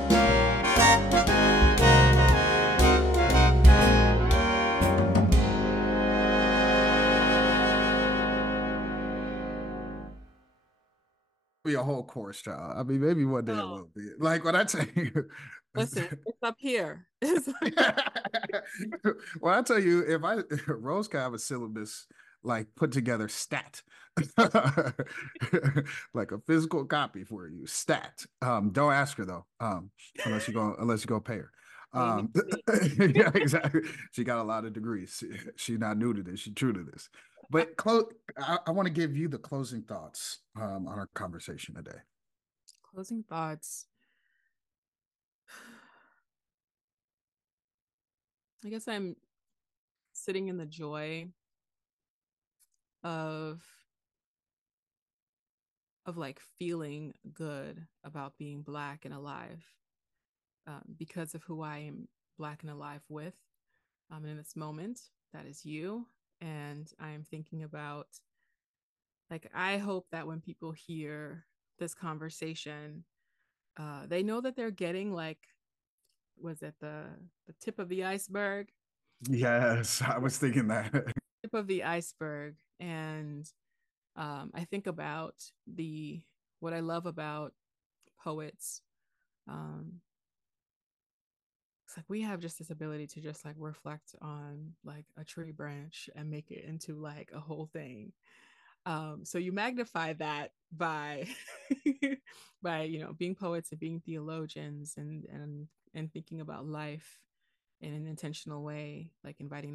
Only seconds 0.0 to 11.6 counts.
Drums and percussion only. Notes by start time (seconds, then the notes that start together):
0.10 snare, ride
0.76 kick, hi-hat pedal, ride
1.11 ride
1.27 kick, snare, ride
1.62 kick
1.77 kick, hi-hat pedal, ride
2.13 ride
2.28 kick, ride
2.79 kick, hi-hat pedal, ride
3.14 ride
3.29 kick, ride
3.64 kick, crash
3.80 hi-hat pedal
4.31 kick, ride
4.81 hi-hat pedal, high tom
4.98 floor tom
5.15 floor tom
5.32 kick, crash
5.67 cymbal swell